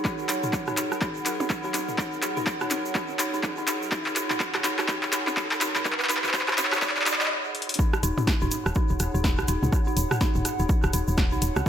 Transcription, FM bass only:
0.29 D#1
0.68 D#1
0.92 D#1
1.16 D#1
1.26 D#1
1.40 D#1
1.64 D#2
1.89 D#1
2.22 D#1
2.85 D#1
3.09 D#1
3.19 D#1
3.34 D#1
3.58 D#2
3.82 D#1
4.16 D#1
5.13 D#1
5.51 D#2
8.03 D#1
8.42 D#1
8.66 D#1
8.90 D#1
9.00 D#1
9.14 D#1
9.38 C#2
9.48 D#1
9.63 C#2
9.97 D#1
10.35 D#1
10.60 D#1
10.84 D#1
10.93 D#1
11.08 D#1
11.32 C#2
11.42 D#1
11.56 C#2

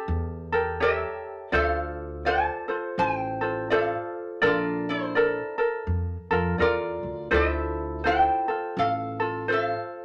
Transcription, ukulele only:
Already playing: G4 A4
0.52 G4 A4 A#4
0.80 G4 A4 A#4 C#5
1.52 F4 A4 C5 D5
2.25 F4 A4 C5 D5
2.68 F4 A4 C5
3.41 F4 A4 C5
3.70 F4 A4 C5 D5
4.42 A4 A#4 D5
5.15 A4 A#4 D5
5.58 A4 A#4
6.31 F4 A4 A#4
6.58 F4 A4 A#4 D5
7.31 E4 F4 A4 C5
8.04 E4 F4 A4 C5
8.48 F4 A4
9.20 F4 A4
9.48 F4 A4 C5

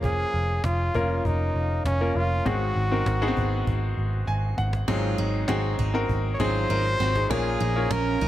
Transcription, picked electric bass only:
Already playing: F1
0.34 F1
0.64 F1
0.94 F1
1.25 F1
1.54 F1
1.85 F1
2.15 F1
2.46 G#1
2.76 G#1
3.06 G#1
3.37 G#1
3.67 G#1
3.97 G#1
4.28 G#1
4.58 G#1
4.88 G#1
5.19 G#1
5.49 G#1
5.79 G#1
6.09 G#1
6.40 G#1
6.70 G#1
7.00 G#1
7.31 A#1
7.61 A#1
7.91 A#1
8.21 A#1

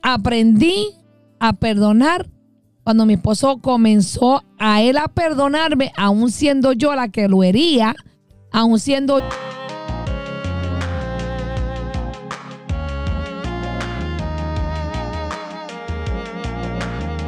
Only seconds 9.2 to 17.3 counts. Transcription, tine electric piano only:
Already playing: C#3 F3 G#3 C5
10.06 C#3 F3 G#3 C5
10.62 C#3 F3 G#3 C4
13.06 F3 F#3 G#3 C#4
13.63 F3 F#3 G#3 C#4
16.06 F3 F#3 G#3 C#4
16.62 F3 F#3 G#3 C#4

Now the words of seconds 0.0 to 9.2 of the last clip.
aprendí a perdonar cuando mi esposo comenzó a él a perdonarme, aún siendo yo la que lo hería, aún siendo